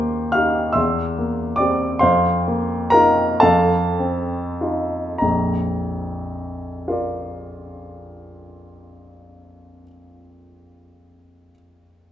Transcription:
grand piano
Already playing: D#2 A#3 C5 G5 C6
0.32 D#4 G4 F5 F6
0.73 E2 E5 C6 E6
1.18 A#3
1.56 C4 G4 D5 D6
1.99 F2 C5 F5 C6
2.48 A#3
2.90 D#4 F4 A#4 A#5
3.40 F2 A4 F5 A5
3.99 C4
4.61 D#4 F4
5.18 A#1 F2 A#5
6.88 F4 A#4 D5

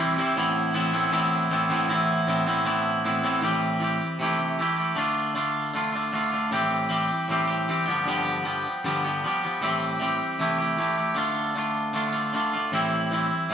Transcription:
clean electric guitar
Already playing: C3
0.00 E3 G3 C4 E4
0.17 C3 E3 G3 C4 E4
0.36 A2 E3 B3 C4 E4
0.73 A2 E3 B3 C4 E4
0.93 A2 E3 B3 C4 E4
1.11 A2 E3 B3 C4 E4
1.51 A2 E3 B3 C4 E4
1.69 A2 E3 B3 C4 E4
1.88 A2 E3 B3 C4 E4
2.27 A2 E3 B3 C4 E4
2.47 A2 E3 B3 C4 E4
2.65 A2 E3 B3 C4 E4
3.05 A2 E3 B3 C4 E4
3.23 A2 E3 B3 C4 E4
3.41 A2 E3 G3 C4 G4
3.80 E3 G3 C4
3.84 G4
4.19 C3 E3 A3 E4
4.23 G4
4.39 A3 E4 G4
4.59 E3 A3 E4 G4
4.76 A3 E4 G4
4.96 D3 A3 D4 F4
5.34 D3 A3 D4 F4
5.74 D3 A3 D4 F4
5.92 A3 D4 F4
6.12 D3 A3 D4 F4
6.32 A3 D4 F4
6.51 A2 E3 G3 C4 G4
6.89 E3 G3 C4 G4
7.28 A2 E3 G3 C4 G4
7.47 G3 C4 G4
7.68 E3 G3 C4 G4
7.86 G2 D3 F3 G3 B3 G4
8.06 G2 D3 F3 G3 B3 G4
8.44 F3 G3 B3 G4
8.84 G2 D3 F3 G3 B3 G4
9.04 F3 G3 B3 G4
9.24 F3 G3 B3 G4
9.43 F3 G3 B3 G4
9.61 A2 E3 G3 C4 G4
9.99 E3 G3 C4 G4
10.39 C3 E3 A3 E4 G4
10.58 A3 E4 G4
10.77 E3 A3 E4 G4
10.98 A3 E4 G4
11.15 D3 A3 D4 F4
11.55 D3 A3 D4 F4
11.93 D3 A3 D4 F4
12.13 A3 D4 F4
12.33 D3 A3 D4 F4
12.53 A3 D4 F4
12.72 A2 E3 G3 C4 E4
13.11 E3 G3 C4 E4
13.50 A2

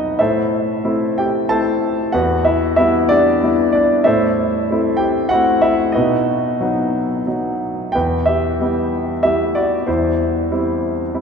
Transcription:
grand piano
Already playing: B2 F#3 B3 D#4 F#4 B4 D#5 F#5
0.19 A2 E4 A4 C5 E5
0.84 A3 C4 E4
1.18 G4 G5
1.49 A3 C4 E4 A4 C5 A5
2.12 E2 F#4 B4 F#5
2.45 E4 E5
2.76 G3 B3 E4 E5
3.09 D4 G4 D5
3.43 G3 B3 E4
3.72 D4 D5
4.04 A2 E4 A4 C5 E5
4.71 A3 C4 E4
4.97 G4 G5
5.29 A3 C4 E4 F#4 F#5
5.62 E4 E5
5.92 B2 D#4 F#4 B4 D#5
6.61 F#3 B3 D#4
7.27 F#3 B3 D#4
7.92 E2 B4 G5
8.26 G4 E5
8.60 G3 B3 E4
9.23 G3 B3 E4 G4 E5
9.55 F#4 D5
9.87 E2 E4 C5
10.51 G3 C4 E4
11.14 G3 C4 E4

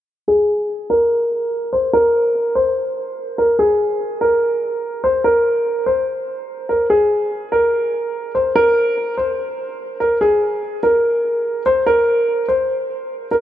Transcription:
grand piano
0.28 G#4
0.90 A#4
1.73 C5
1.93 A#4
2.55 C5
3.38 A#4
3.59 G#4
4.21 A#4
5.04 C5
5.24 A#4
5.86 C5
6.69 A#4
6.90 G#4
7.52 A#4
8.35 C5
8.56 A#4
9.18 C5
10.00 A#4
10.21 G#4
10.83 A#4
11.66 C5
11.86 A#4
12.48 C5
13.31 A#4

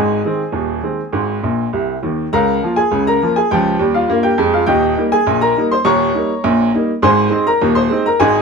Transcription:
upright piano
Already playing: G#1 G#2 G#4 D#5 G#5
0.25 D#3 G#3 C4
0.52 D#1 D#2
0.83 D#3 G#3 C4
1.12 G#1 G#2
1.43 A#1 A#2
1.73 C2 C3
2.03 D#2 D#3
2.33 C#2 C#3 A#4 F5 A#5
2.63 F3 A#3 F4
2.76 G#4 G#5
2.91 C#2 C#3
3.07 A#4 A#5
3.22 F3 A#3 F4
3.36 G#4 G#5
3.51 C#2 F3 G4 G5
3.79 D#2 G3
3.94 F4 F5
4.08 G2 A#3
4.23 G4 G5
4.38 F2 G#3
4.54 F4 F5
4.66 D#1 D#2 G4 D#5 G5
4.97 G3 A#3 D#4
5.12 G#4 G#5
5.27 A#1 A#2
5.41 A#4 A#5
5.57 G3 A#3 D#4
5.71 C5 C6
5.85 D#1 D#2 C#5 A#5 C#6
6.14 G3 A#3 D#4
6.44 A#1 A#2
6.74 G3 A#3 D#4
7.02 G#1 G#2 C5 G#5 C6
7.30 G#3 C4 D#4
7.47 A#4 A#5
7.61 D#1 D#2
7.75 C5 C6
7.90 G#3 C4 D#4
8.06 A#4 A#5
8.20 G#1 G#2 G#4 D#5 G#5

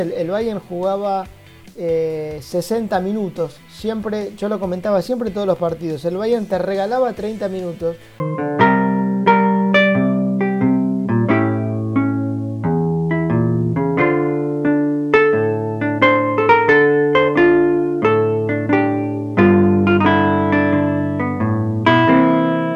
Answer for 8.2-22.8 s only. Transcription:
hollow-body jazz guitar
Already playing: C3 D#3 F3 D#4 C5
8.38 D3
8.59 C3 G3 G4 A#4
9.26 G3 A#4
9.74 D5
9.95 C3
10.41 G4
10.61 C3
11.09 A#2
11.29 A2 C#4 E4 G4
11.96 C#4
12.64 E2
13.11 E4
13.30 A#2
13.76 C#3
13.97 D3 D4 F4 C5
14.65 D4
15.14 A4
15.33 A2
15.81 D4
16.02 D4 C5
16.38 A4
16.49 A#4
16.68 D3 A4
17.15 C5
17.35 D4 F4
18.02 A2 A4
18.49 D4
18.69 D4 G4
19.37 G2 D3 B3 F4
19.87 F4
20.00 D#4
20.05 D3 E4
20.52 D4
20.73 D3
21.20 B3
21.40 A2
21.86 B2 E4
22.07 C3 E3 A#3 C4

